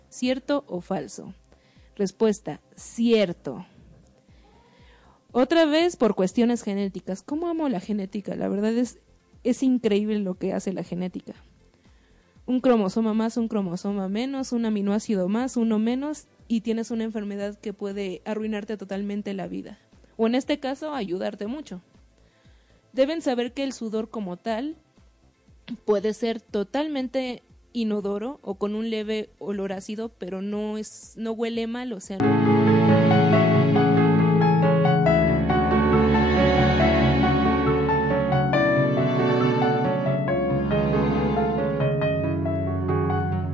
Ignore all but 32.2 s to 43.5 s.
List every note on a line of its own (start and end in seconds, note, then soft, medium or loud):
32.20 34.93 A2 medium
32.20 33.09 C#3 medium
32.20 32.44 E3 medium
32.20 32.87 G#3 loud
32.20 33.96 A3 medium
32.20 33.31 C#4 medium
32.20 34.80 C#4 medium
32.20 34.80 G#4 medium
32.20 32.52 G#4 medium
32.20 32.30 F#5 medium
32.45 33.74 E3 medium
32.45 32.74 G#4 medium
32.67 32.95 A4 medium
32.67 32.95 G#5 medium
32.88 34.61 G#3 loud
32.88 33.17 C#4 loud
33.10 33.53 C#3 medium
33.10 33.39 F#5 medium
33.32 37.22 C#4 loud
33.32 33.60 F#4 medium
33.32 33.61 E5 loud
33.54 34.83 C#3 medium
33.75 34.17 E3 medium
33.75 33.95 G#4 medium
33.75 34.04 F#5 medium
33.97 35.70 A3 loud
33.97 34.25 G#4 loud
34.19 35.07 E3 medium
34.19 34.48 G#4 medium
34.41 34.69 A4 medium
34.41 34.69 G#5 medium
34.62 35.07 G#3 loud
34.62 34.91 C#4 loud
34.84 35.08 C#3 medium
34.84 35.13 F#5 medium
35.06 38.41 D2 medium
35.06 38.28 C#4 medium
35.06 35.34 E4 medium
35.06 38.28 F#4 medium
35.06 35.34 E5 loud
35.27 36.57 C#3 medium
35.49 35.91 D3 medium
35.49 35.70 F#4 medium
35.49 35.78 F#5 medium
35.71 37.44 A3 loud
35.71 36.00 F#4 medium
35.92 37.22 D3 medium
35.92 36.21 A4 medium
36.14 36.43 A4 medium
36.14 36.43 A5 medium
36.36 38.09 F#3 medium
36.36 36.65 C#4 medium
36.58 37.01 C#3 medium
36.58 36.86 F#5 medium
36.80 37.08 E4 medium
36.80 37.08 E5 medium
37.02 38.31 C#3 medium
37.23 37.66 D3 medium
37.23 37.44 F#4 medium
37.23 37.51 F#5 medium
37.45 39.18 A3 medium
37.45 37.73 F#4 medium
37.67 38.55 D3 medium
37.67 37.95 A4 medium
37.89 38.17 A4 medium
37.89 38.17 A5 medium
38.10 39.83 F#3 medium
38.10 38.39 C#4 medium
38.32 38.55 C#3 medium
38.32 38.60 F#5 medium
38.53 40.15 B2 medium
38.53 38.82 E4 medium
38.53 40.02 A4 medium
38.53 38.82 D5 medium
38.53 40.02 D5 medium
38.76 40.05 C#3 medium
38.97 39.40 D3 medium
38.97 39.17 F#4 medium
38.97 39.25 E5 medium
39.19 40.92 A3 medium
39.19 39.47 F#4 medium
39.41 40.30 D3 medium
39.41 39.69 A4 medium
39.62 39.91 A4 medium
39.62 39.90 F#5 medium
39.84 40.29 F#3 medium
39.84 40.13 C#4 medium
40.06 40.29 C#3 medium
40.06 40.34 E5 medium
40.28 41.89 C#2 medium
40.28 41.76 B3 medium
40.28 40.56 F4 medium
40.28 41.76 F4 medium
40.28 40.56 C#5 medium
40.50 41.79 C#3 medium
40.71 41.14 D#3 medium
40.71 40.91 G#4 medium
40.71 40.99 D#5 medium
40.93 43.54 A3 medium
40.93 41.21 G#4 medium
41.15 42.03 D#3 medium
41.15 41.43 G#4 medium
41.36 41.65 A4 medium
41.36 41.65 F5 medium
41.58 43.54 G#3 medium
41.58 41.86 C#4 medium
41.80 42.03 C#3 medium
41.80 42.00 D#5 medium
42.01 43.54 F#2 medium
42.01 42.30 D#5 medium
42.23 43.53 C#3 medium
42.23 42.52 E4 medium
42.45 42.73 E5 medium
42.67 42.87 F#4 medium
42.88 43.54 D#3 medium
42.88 43.17 F#4 medium
42.88 43.17 G#4 medium
43.10 43.38 F#5 medium
43.32 43.54 F#3 medium